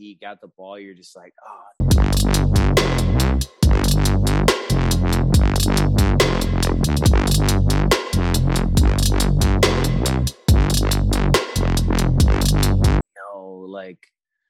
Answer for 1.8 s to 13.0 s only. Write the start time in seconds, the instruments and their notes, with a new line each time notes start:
Already playing: wobble bass F1
1.91 wobble bass G1, kick, closed hi-hat
2.13 closed hi-hat
2.17 closed hi-hat
2.20 closed hi-hat
2.34 closed hi-hat
2.56 kick, closed hi-hat
2.77 wobble bass F1, snare, closed hi-hat
2.98 closed hi-hat
3.11 wobble bass C2
3.20 closed hi-hat
3.41 closed hi-hat
3.63 wobble bass G1, kick, closed hi-hat
3.84 closed hi-hat
3.88 closed hi-hat
3.91 closed hi-hat
4.05 closed hi-hat
4.27 closed hi-hat
4.48 snare, closed hi-hat
4.70 wobble bass F1, closed hi-hat
4.91 closed hi-hat
5.13 closed hi-hat
5.34 wobble bass G1, kick, closed hi-hat
5.56 closed hi-hat
5.60 closed hi-hat
5.63 closed hi-hat
5.77 closed hi-hat
5.98 kick, closed hi-hat
6.20 wobble bass F1, snare, closed hi-hat
6.41 closed hi-hat
6.63 closed hi-hat
6.84 wobble bass D2, closed hi-hat
6.97 closed hi-hat
7.06 wobble bass G1, kick, closed hi-hat
7.27 closed hi-hat
7.31 closed hi-hat
7.34 closed hi-hat
7.49 closed hi-hat
7.70 closed hi-hat
7.91 snare, closed hi-hat
8.13 wobble bass F1, closed hi-hat
8.34 closed hi-hat
8.56 closed hi-hat
8.77 wobble bass G1, kick, closed hi-hat
8.98 closed hi-hat
9.03 closed hi-hat
9.06 closed hi-hat
9.20 closed hi-hat
9.41 kick, closed hi-hat
9.63 wobble bass F1, snare, closed hi-hat
9.84 closed hi-hat
9.96 wobble bass C2
10.06 closed hi-hat
10.27 closed hi-hat
10.48 wobble bass G1, kick, closed hi-hat
10.70 closed hi-hat
10.74 closed hi-hat
10.77 closed hi-hat
10.91 closed hi-hat
11.13 closed hi-hat
11.34 snare, closed hi-hat
11.56 wobble bass F1, closed hi-hat
11.77 closed hi-hat
11.99 closed hi-hat
12.20 wobble bass G1, kick, closed hi-hat
12.41 closed hi-hat
12.45 closed hi-hat
12.48 closed hi-hat
12.63 closed hi-hat
12.84 kick, closed hi-hat